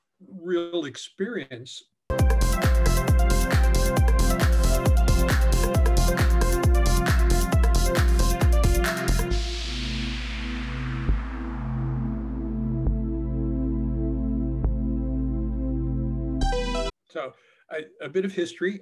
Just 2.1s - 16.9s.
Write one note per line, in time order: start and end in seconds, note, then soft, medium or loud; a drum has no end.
2.10 9.26 C3 medium
2.10 9.26 G3 medium
2.19 9.26 F3 medium
2.19 9.26 F4 medium
2.19 2.28 G5 loud
2.19 kick loud
2.19 closed hi-hat medium
2.19 shaker medium
2.30 2.39 C5 medium
2.30 cross-stick medium
2.30 closed hi-hat medium
2.30 shaker soft
2.41 2.55 F1 loud
2.41 2.50 C5 medium
2.41 open hi-hat loud
2.52 2.62 E5 medium
2.52 closed hi-hat medium
2.52 shaker medium
2.63 2.73 C5 medium
2.63 kick loud
2.63 clap loud
2.63 closed hi-hat medium
2.63 shaker medium
2.75 2.84 C5 medium
2.75 closed hi-hat medium
2.75 shaker soft
2.86 3.00 F1 loud
2.86 2.95 E5 medium
2.86 cross-stick medium
2.86 open hi-hat loud
2.97 3.06 C5 medium
2.97 closed hi-hat medium
2.97 shaker medium
3.08 3.17 C5 medium
3.08 kick loud
3.08 closed hi-hat medium
3.08 shaker medium
3.19 3.28 F5 medium
3.19 closed hi-hat medium
3.19 shaker soft
3.30 3.44 F1 medium
3.30 3.39 C5 medium
3.30 open hi-hat loud
3.41 3.50 C5 medium
3.41 closed hi-hat medium
3.41 shaker medium
3.52 3.62 G5 medium
3.52 kick loud
3.52 clap loud
3.52 closed hi-hat medium
3.52 shaker medium
3.63 3.73 C5 medium
3.63 closed hi-hat medium
3.63 shaker soft
3.75 3.89 F1 loud
3.75 3.84 C5 medium
3.75 open hi-hat loud
3.86 3.95 C5 medium
3.86 closed hi-hat medium
3.86 shaker medium
3.97 4.06 G5 loud
3.97 kick loud
3.97 closed hi-hat medium
3.97 shaker medium
4.08 4.17 C5 medium
4.08 cross-stick medium
4.08 closed hi-hat medium
4.08 shaker soft
4.19 4.33 F1 loud
4.19 4.28 C5 medium
4.19 open hi-hat medium
4.30 4.39 E5 medium
4.30 closed hi-hat medium
4.30 shaker medium
4.41 4.50 C5 medium
4.41 kick loud
4.41 clap loud
4.41 closed hi-hat medium
4.41 shaker medium
4.52 4.61 C5 medium
4.52 open hi-hat medium
4.52 shaker soft
4.63 4.78 F1 medium
4.63 4.73 E5 medium
4.63 open hi-hat loud
4.75 4.84 C5 medium
4.75 closed hi-hat medium
4.75 shaker medium
4.86 4.95 C5 medium
4.86 kick loud
4.86 closed hi-hat medium
4.86 shaker medium
4.97 5.06 F5 medium
4.97 closed hi-hat medium
4.97 shaker soft
5.08 5.22 F1 medium
5.08 5.17 C5 medium
5.08 kick medium
5.08 open hi-hat loud
5.19 5.28 C5 medium
5.19 closed hi-hat medium
5.19 shaker medium
5.30 5.39 G5 medium
5.30 kick loud
5.30 clap loud
5.30 closed hi-hat medium
5.30 shaker medium
5.41 5.50 C5 medium
5.41 closed hi-hat medium
5.41 shaker soft
5.52 5.67 F1 medium
5.52 5.61 C5 medium
5.52 open hi-hat loud
5.64 5.73 C5 medium
5.64 cross-stick medium
5.64 closed hi-hat medium
5.64 shaker medium
5.75 5.84 E5 loud
5.75 kick loud
5.75 closed hi-hat medium
5.75 shaker medium
5.86 5.95 F4 medium
5.86 cross-stick medium
5.86 closed hi-hat medium
5.86 shaker soft
5.97 6.11 F1 loud
5.97 6.06 F4 medium
5.97 open hi-hat loud
6.08 6.17 C5 medium
6.08 closed hi-hat medium
6.08 shaker medium
6.19 6.28 F4 medium
6.19 kick loud
6.19 clap loud
6.19 closed hi-hat medium
6.19 shaker medium
6.30 6.39 F4 medium
6.30 closed hi-hat medium
6.30 shaker soft
6.41 6.55 F1 loud
6.41 6.50 C5 medium
6.41 cross-stick medium
6.41 open hi-hat loud
6.52 6.62 F4 medium
6.52 closed hi-hat medium
6.52 shaker medium
6.63 kick loud
6.63 closed hi-hat medium
6.63 shaker medium
6.75 6.84 D5 medium
6.75 closed hi-hat medium
6.75 shaker soft
6.86 7.00 F1 medium
6.86 6.95 F4 medium
6.86 open hi-hat loud
6.97 7.06 F4 medium
6.97 closed hi-hat medium
6.97 shaker medium
7.08 7.17 E5 medium
7.08 kick loud
7.08 clap loud
7.08 closed hi-hat medium
7.08 shaker medium
7.19 7.28 F4 medium
7.19 closed hi-hat medium
7.19 shaker soft
7.30 7.44 F1 medium
7.30 7.39 F4 medium
7.30 open hi-hat loud
7.41 7.51 F4 medium
7.41 closed hi-hat medium
7.41 shaker medium
7.52 7.62 E5 loud
7.52 kick loud
7.52 closed hi-hat medium
7.52 shaker soft
7.64 7.73 F4 medium
7.64 cross-stick medium
7.64 closed hi-hat medium
7.64 shaker soft
7.75 7.89 F1 loud
7.75 7.84 F4 medium
7.75 open hi-hat loud
7.86 7.95 C5 medium
7.86 closed hi-hat medium
7.86 shaker medium
7.97 8.06 F4 medium
7.97 kick loud
7.97 clap loud
7.97 closed hi-hat medium
7.97 shaker soft
8.08 8.17 F4 medium
8.08 open hi-hat medium
8.08 shaker soft
8.19 8.33 F1 loud
8.19 8.28 C5 medium
8.19 open hi-hat loud
8.30 8.39 F4 medium
8.30 shaker medium
8.41 8.50 F4 medium
8.41 kick loud
8.41 clap soft
8.41 closed hi-hat medium
8.41 shaker medium
8.52 8.62 D5 medium
8.52 closed hi-hat medium
8.52 shaker soft
8.64 8.78 F1 medium
8.64 8.73 F4 medium
8.64 kick medium
8.64 open hi-hat loud
8.75 8.84 F4 medium
8.75 closed hi-hat medium
8.75 shaker medium
8.86 8.95 E5 medium
8.86 clap loud
8.86 closed hi-hat medium
8.86 shaker soft
8.97 9.06 F4 medium
8.97 closed hi-hat medium
8.97 shaker soft
9.08 9.22 F1 loud
9.08 9.17 F4 medium
9.08 open hi-hat loud
9.19 9.28 F4 medium
9.19 cross-stick medium
9.19 closed hi-hat medium
9.19 shaker medium
9.30 11.06 A1 medium
9.30 16.37 C3 medium
9.30 16.37 A3 medium
9.30 12.82 B3 medium
9.30 16.37 E4 medium
9.30 downlifter medium
11.08 12.84 A1 medium
12.30 shaker medium
12.41 shaker soft
12.52 shaker soft
12.75 shaker medium
12.86 14.61 A1 medium
12.86 16.38 C4 medium
12.86 shaker soft
12.97 shaker soft
13.19 shaker medium
13.30 shaker soft
13.41 shaker soft
13.63 shaker medium
13.75 shaker soft
13.86 shaker soft
14.08 shaker medium
14.19 shaker soft
14.30 shaker soft
14.52 shaker medium
14.63 16.39 A1 medium
14.63 shaker soft
14.75 shaker soft
14.97 shaker medium
15.08 shaker soft
15.19 shaker soft
15.41 shaker medium
15.52 shaker soft
15.63 shaker soft
15.86 shaker medium
15.97 shaker soft
16.08 shaker soft
16.30 shaker medium
16.41 16.90 E1 medium
16.41 16.90 E3 medium
16.41 16.90 G3 medium
16.41 16.90 B3 medium
16.41 16.90 G4 medium
16.41 16.50 G5 medium
16.41 shaker soft
16.52 16.61 B4 medium
16.63 16.73 B4 medium
16.74 16.84 E5 medium
16.86 16.90 B4 medium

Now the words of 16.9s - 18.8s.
so I, a bit of history.